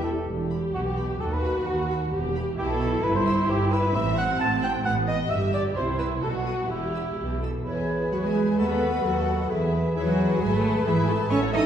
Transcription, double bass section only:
0, 0, Header, 1, 2, 480
1, 0, Start_track
1, 0, Key_signature, 1, "minor"
1, 0, Tempo, 465116
1, 283, Time_signature, 2, 2, 24, 8
1, 2194, Tempo, 454545
1, 6034, Tempo, 469484
1, 7969, Key_signature, 4, "major"
1, 8914, Tempo, 454890
1, 12162, End_track
2, 0, Start_track
2, 0, Title_t, "Double bass section"
2, 0, Program_c, 0, 48
2, 285, Note_on_c, 0, 28, 60
2, 688, Note_off_c, 0, 28, 0
2, 764, Note_on_c, 0, 35, 57
2, 1164, Note_off_c, 0, 35, 0
2, 1242, Note_on_c, 0, 39, 61
2, 1637, Note_off_c, 0, 39, 0
2, 1722, Note_on_c, 0, 39, 62
2, 2116, Note_off_c, 0, 39, 0
2, 2196, Note_on_c, 0, 28, 65
2, 2598, Note_off_c, 0, 28, 0
2, 2678, Note_on_c, 0, 35, 66
2, 3079, Note_off_c, 0, 35, 0
2, 3164, Note_on_c, 0, 31, 76
2, 3558, Note_off_c, 0, 31, 0
2, 3641, Note_on_c, 0, 31, 73
2, 4037, Note_off_c, 0, 31, 0
2, 4115, Note_on_c, 0, 33, 80
2, 4509, Note_off_c, 0, 33, 0
2, 4596, Note_on_c, 0, 33, 73
2, 4993, Note_off_c, 0, 33, 0
2, 5079, Note_on_c, 0, 33, 69
2, 5475, Note_off_c, 0, 33, 0
2, 5562, Note_on_c, 0, 31, 65
2, 5957, Note_off_c, 0, 31, 0
2, 6041, Note_on_c, 0, 36, 62
2, 6429, Note_off_c, 0, 36, 0
2, 6503, Note_on_c, 0, 35, 57
2, 6911, Note_off_c, 0, 35, 0
2, 6985, Note_on_c, 0, 28, 52
2, 7399, Note_off_c, 0, 28, 0
2, 7485, Note_on_c, 0, 35, 52
2, 7889, Note_off_c, 0, 35, 0
2, 7959, Note_on_c, 0, 40, 55
2, 8381, Note_off_c, 0, 40, 0
2, 8438, Note_on_c, 0, 40, 54
2, 8855, Note_off_c, 0, 40, 0
2, 8911, Note_on_c, 0, 39, 59
2, 9338, Note_off_c, 0, 39, 0
2, 9400, Note_on_c, 0, 39, 57
2, 9824, Note_off_c, 0, 39, 0
2, 9879, Note_on_c, 0, 40, 56
2, 10305, Note_off_c, 0, 40, 0
2, 10360, Note_on_c, 0, 40, 61
2, 10786, Note_off_c, 0, 40, 0
2, 10839, Note_on_c, 0, 32, 61
2, 11264, Note_off_c, 0, 32, 0
2, 11323, Note_on_c, 0, 32, 68
2, 11740, Note_off_c, 0, 32, 0
2, 11792, Note_on_c, 0, 33, 70
2, 12162, Note_off_c, 0, 33, 0
2, 12162, End_track
0, 0, End_of_file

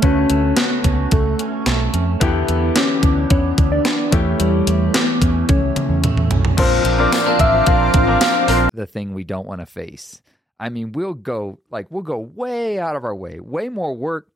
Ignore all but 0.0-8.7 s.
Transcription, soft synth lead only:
0, 0, Header, 1, 2, 480
1, 0, Start_track
1, 0, Tempo, 545455
1, 27, Time_signature, 4, 2, 24, 8
1, 7652, End_track
2, 0, Start_track
2, 0, Title_t, "Soft synth lead"
2, 0, Program_c, 0, 80
2, 23, Note_on_c, 0, 61, 93
2, 502, Note_on_c, 0, 59, 87
2, 515, Note_off_c, 0, 61, 0
2, 987, Note_on_c, 0, 57, 81
2, 1000, Note_off_c, 0, 59, 0
2, 1467, Note_off_c, 0, 57, 0
2, 2440, Note_on_c, 0, 61, 91
2, 2880, Note_off_c, 0, 61, 0
2, 2913, Note_on_c, 0, 61, 100
2, 3245, Note_off_c, 0, 61, 0
2, 3271, Note_on_c, 0, 62, 105
2, 3637, Note_on_c, 0, 57, 91
2, 3650, Note_off_c, 0, 62, 0
2, 3879, Note_on_c, 0, 55, 91
2, 3892, Note_off_c, 0, 57, 0
2, 4350, Note_off_c, 0, 55, 0
2, 4356, Note_on_c, 0, 59, 92
2, 4831, Note_on_c, 0, 61, 90
2, 4844, Note_off_c, 0, 59, 0
2, 5309, Note_off_c, 0, 61, 0
2, 5802, Note_on_c, 0, 72, 88
2, 6158, Note_on_c, 0, 74, 101
2, 6171, Note_off_c, 0, 72, 0
2, 6510, Note_off_c, 0, 74, 0
2, 6515, Note_on_c, 0, 76, 98
2, 6752, Note_on_c, 0, 77, 114
2, 6765, Note_off_c, 0, 76, 0
2, 7222, Note_off_c, 0, 77, 0
2, 7227, Note_on_c, 0, 77, 104
2, 7652, Note_off_c, 0, 77, 0
2, 7652, End_track
0, 0, End_of_file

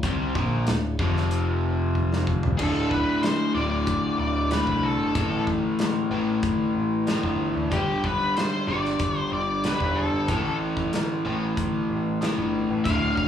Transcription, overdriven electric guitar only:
0, 0, Header, 1, 2, 480
1, 0, Start_track
1, 0, Tempo, 640342
1, 28, Time_signature, 4, 2, 24, 8
1, 9949, End_track
2, 0, Start_track
2, 0, Title_t, "Overdriven electric guitar"
2, 0, Program_c, 0, 29
2, 32, Note_on_c, 0, 48, 96
2, 34, Note_on_c, 0, 55, 102
2, 37, Note_on_c, 0, 60, 122
2, 262, Note_off_c, 0, 48, 0
2, 263, Note_off_c, 0, 55, 0
2, 265, Note_off_c, 0, 60, 0
2, 270, Note_on_c, 0, 46, 93
2, 273, Note_on_c, 0, 53, 93
2, 280, Note_on_c, 0, 58, 97
2, 501, Note_off_c, 0, 46, 0
2, 503, Note_off_c, 0, 53, 0
2, 506, Note_off_c, 0, 58, 0
2, 510, Note_on_c, 0, 38, 62
2, 515, Note_on_c, 0, 45, 67
2, 700, Note_off_c, 0, 38, 0
2, 703, Note_off_c, 0, 45, 0
2, 749, Note_on_c, 0, 41, 88
2, 756, Note_on_c, 0, 48, 91
2, 759, Note_on_c, 0, 53, 91
2, 1937, Note_off_c, 0, 41, 0
2, 1940, Note_on_c, 0, 38, 91
2, 1942, Note_off_c, 0, 48, 0
2, 1943, Note_off_c, 0, 53, 0
2, 1948, Note_on_c, 0, 45, 95
2, 1957, Note_on_c, 0, 50, 93
2, 2647, Note_off_c, 0, 38, 0
2, 2651, Note_off_c, 0, 45, 0
2, 2656, Note_off_c, 0, 50, 0
2, 2665, Note_on_c, 0, 50, 77
2, 2677, Note_on_c, 0, 45, 74
2, 2684, Note_on_c, 0, 38, 72
2, 3370, Note_off_c, 0, 50, 0
2, 3375, Note_off_c, 0, 38, 0
2, 3376, Note_off_c, 0, 45, 0
2, 3384, Note_on_c, 0, 38, 63
2, 3394, Note_on_c, 0, 45, 63
2, 3401, Note_on_c, 0, 50, 72
2, 3849, Note_off_c, 0, 38, 0
2, 3849, Note_off_c, 0, 45, 0
2, 3857, Note_off_c, 0, 50, 0
2, 3858, Note_on_c, 0, 45, 81
2, 3868, Note_on_c, 0, 52, 91
2, 3877, Note_on_c, 0, 57, 99
2, 4566, Note_off_c, 0, 45, 0
2, 4570, Note_off_c, 0, 57, 0
2, 4571, Note_off_c, 0, 52, 0
2, 4579, Note_on_c, 0, 57, 83
2, 4590, Note_on_c, 0, 52, 73
2, 4597, Note_on_c, 0, 45, 58
2, 5287, Note_off_c, 0, 57, 0
2, 5292, Note_off_c, 0, 45, 0
2, 5292, Note_off_c, 0, 52, 0
2, 5301, Note_on_c, 0, 45, 69
2, 5311, Note_on_c, 0, 52, 66
2, 5320, Note_on_c, 0, 57, 83
2, 5768, Note_off_c, 0, 45, 0
2, 5773, Note_off_c, 0, 52, 0
2, 5775, Note_on_c, 0, 43, 82
2, 5777, Note_off_c, 0, 57, 0
2, 5783, Note_on_c, 0, 50, 92
2, 5794, Note_on_c, 0, 55, 107
2, 6486, Note_off_c, 0, 43, 0
2, 6489, Note_off_c, 0, 50, 0
2, 6495, Note_off_c, 0, 55, 0
2, 6503, Note_on_c, 0, 55, 80
2, 6514, Note_on_c, 0, 50, 75
2, 6519, Note_on_c, 0, 43, 65
2, 7210, Note_off_c, 0, 55, 0
2, 7215, Note_off_c, 0, 50, 0
2, 7218, Note_off_c, 0, 43, 0
2, 7227, Note_on_c, 0, 43, 62
2, 7235, Note_on_c, 0, 50, 68
2, 7244, Note_on_c, 0, 55, 69
2, 7692, Note_off_c, 0, 43, 0
2, 7696, Note_off_c, 0, 50, 0
2, 7700, Note_off_c, 0, 55, 0
2, 7708, Note_on_c, 0, 45, 98
2, 7717, Note_on_c, 0, 52, 87
2, 7727, Note_on_c, 0, 57, 105
2, 8413, Note_off_c, 0, 45, 0
2, 8418, Note_off_c, 0, 52, 0
2, 8429, Note_off_c, 0, 57, 0
2, 8432, Note_on_c, 0, 57, 83
2, 8442, Note_on_c, 0, 52, 69
2, 8450, Note_on_c, 0, 45, 65
2, 9141, Note_off_c, 0, 52, 0
2, 9145, Note_off_c, 0, 45, 0
2, 9156, Note_on_c, 0, 45, 64
2, 9165, Note_on_c, 0, 52, 69
2, 9173, Note_off_c, 0, 57, 0
2, 9176, Note_on_c, 0, 57, 78
2, 9619, Note_off_c, 0, 45, 0
2, 9623, Note_off_c, 0, 52, 0
2, 9631, Note_on_c, 0, 38, 84
2, 9644, Note_on_c, 0, 45, 95
2, 9648, Note_off_c, 0, 57, 0
2, 9651, Note_on_c, 0, 50, 94
2, 9949, Note_off_c, 0, 38, 0
2, 9949, Note_off_c, 0, 45, 0
2, 9949, Note_off_c, 0, 50, 0
2, 9949, End_track
0, 0, End_of_file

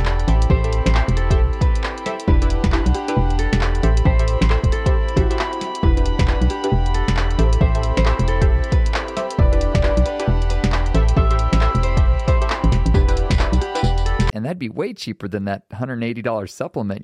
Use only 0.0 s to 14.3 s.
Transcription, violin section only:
0, 0, Header, 1, 2, 480
1, 0, Start_track
1, 0, Tempo, 444444
1, 540, Time_signature, 4, 2, 24, 8
1, 15445, End_track
2, 0, Start_track
2, 0, Title_t, "Violin section"
2, 0, Program_c, 0, 48
2, 0, Note_on_c, 0, 62, 77
2, 0, Note_on_c, 0, 67, 69
2, 0, Note_on_c, 0, 78, 68
2, 0, Note_on_c, 0, 83, 87
2, 284, Note_off_c, 0, 78, 0
2, 285, Note_off_c, 0, 62, 0
2, 301, Note_on_c, 0, 60, 76
2, 301, Note_on_c, 0, 64, 70
2, 2418, Note_off_c, 0, 83, 0
2, 2439, Note_off_c, 0, 60, 0
2, 2439, Note_off_c, 0, 64, 0
2, 2457, Note_on_c, 0, 78, 70
2, 2458, Note_on_c, 0, 62, 77
2, 2458, Note_on_c, 0, 83, 87
2, 4122, Note_off_c, 0, 62, 0
2, 4122, Note_off_c, 0, 78, 0
2, 4141, Note_on_c, 0, 60, 75
2, 4142, Note_on_c, 0, 64, 69
2, 6256, Note_off_c, 0, 67, 0
2, 6279, Note_off_c, 0, 60, 0
2, 6280, Note_off_c, 0, 64, 0
2, 6300, Note_on_c, 0, 78, 69
2, 6301, Note_on_c, 0, 62, 76
2, 6302, Note_on_c, 0, 67, 71
2, 7963, Note_off_c, 0, 78, 0
2, 7964, Note_off_c, 0, 62, 0
2, 7981, Note_on_c, 0, 60, 77
2, 7981, Note_on_c, 0, 64, 70
2, 10119, Note_off_c, 0, 60, 0
2, 10119, Note_off_c, 0, 64, 0
2, 10141, Note_on_c, 0, 62, 75
2, 10141, Note_on_c, 0, 78, 68
2, 11776, Note_off_c, 0, 83, 0
2, 11804, Note_off_c, 0, 62, 0
2, 11804, Note_off_c, 0, 78, 0
2, 11817, Note_on_c, 0, 64, 72
2, 11817, Note_on_c, 0, 83, 83
2, 11818, Note_on_c, 0, 60, 80
2, 13957, Note_off_c, 0, 64, 0
2, 13957, Note_off_c, 0, 83, 0
2, 13958, Note_off_c, 0, 60, 0
2, 13978, Note_on_c, 0, 62, 75
2, 13979, Note_on_c, 0, 83, 86
2, 13980, Note_on_c, 0, 78, 70
2, 15445, Note_off_c, 0, 62, 0
2, 15445, Note_off_c, 0, 67, 0
2, 15445, Note_off_c, 0, 78, 0
2, 15445, Note_off_c, 0, 83, 0
2, 15445, End_track
0, 0, End_of_file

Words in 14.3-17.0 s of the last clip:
and that'd be way cheaper than that $180 supplement